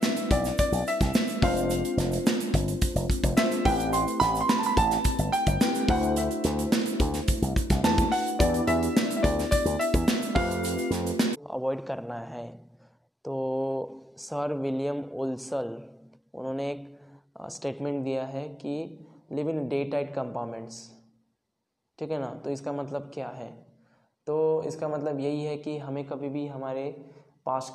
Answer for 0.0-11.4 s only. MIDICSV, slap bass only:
0, 0, Header, 1, 2, 480
1, 0, Start_track
1, 0, Tempo, 558659
1, 1460, Time_signature, 4, 2, 24, 8
1, 9762, End_track
2, 0, Start_track
2, 0, Title_t, "Slap bass"
2, 0, Program_c, 0, 36
2, 260, Note_on_c, 0, 35, 85
2, 428, Note_off_c, 0, 35, 0
2, 618, Note_on_c, 0, 35, 88
2, 703, Note_off_c, 0, 35, 0
2, 865, Note_on_c, 0, 36, 92
2, 947, Note_off_c, 0, 36, 0
2, 1223, Note_on_c, 0, 29, 96
2, 1558, Note_off_c, 0, 29, 0
2, 1693, Note_on_c, 0, 29, 99
2, 1863, Note_off_c, 0, 29, 0
2, 2181, Note_on_c, 0, 31, 90
2, 2348, Note_off_c, 0, 31, 0
2, 2536, Note_on_c, 0, 29, 78
2, 2621, Note_off_c, 0, 29, 0
2, 2777, Note_on_c, 0, 29, 97
2, 2861, Note_off_c, 0, 29, 0
2, 3136, Note_on_c, 0, 33, 96
2, 3473, Note_off_c, 0, 33, 0
2, 3616, Note_on_c, 0, 33, 91
2, 3785, Note_off_c, 0, 33, 0
2, 4095, Note_on_c, 0, 33, 97
2, 4264, Note_off_c, 0, 33, 0
2, 4455, Note_on_c, 0, 31, 91
2, 4541, Note_off_c, 0, 31, 0
2, 4698, Note_on_c, 0, 31, 94
2, 4782, Note_off_c, 0, 31, 0
2, 5056, Note_on_c, 0, 38, 96
2, 5393, Note_off_c, 0, 38, 0
2, 5537, Note_on_c, 0, 38, 100
2, 5706, Note_off_c, 0, 38, 0
2, 6012, Note_on_c, 0, 38, 94
2, 6182, Note_off_c, 0, 38, 0
2, 6375, Note_on_c, 0, 36, 78
2, 6460, Note_off_c, 0, 36, 0
2, 6617, Note_on_c, 0, 36, 84
2, 6702, Note_off_c, 0, 36, 0
2, 6730, Note_on_c, 0, 40, 104
2, 6901, Note_off_c, 0, 40, 0
2, 7216, Note_on_c, 0, 40, 117
2, 7385, Note_off_c, 0, 40, 0
2, 7452, Note_on_c, 0, 40, 109
2, 7623, Note_off_c, 0, 40, 0
2, 7935, Note_on_c, 0, 38, 99
2, 8104, Note_off_c, 0, 38, 0
2, 8293, Note_on_c, 0, 38, 80
2, 8379, Note_off_c, 0, 38, 0
2, 8539, Note_on_c, 0, 40, 83
2, 8623, Note_off_c, 0, 40, 0
2, 8899, Note_on_c, 0, 41, 98
2, 9235, Note_off_c, 0, 41, 0
2, 9369, Note_on_c, 0, 41, 99
2, 9540, Note_off_c, 0, 41, 0
2, 9762, End_track
0, 0, End_of_file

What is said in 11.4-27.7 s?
अवॉइड करना है तो सर विलियम ओल्सल उन्होंने एक स्टेटमेंट दिया है कि live in day tight compartments ठीक है ना? तो इसका मतलब क्या है? तो इसका मतलब यही है कि हमें कभी भी हमारे पास्ट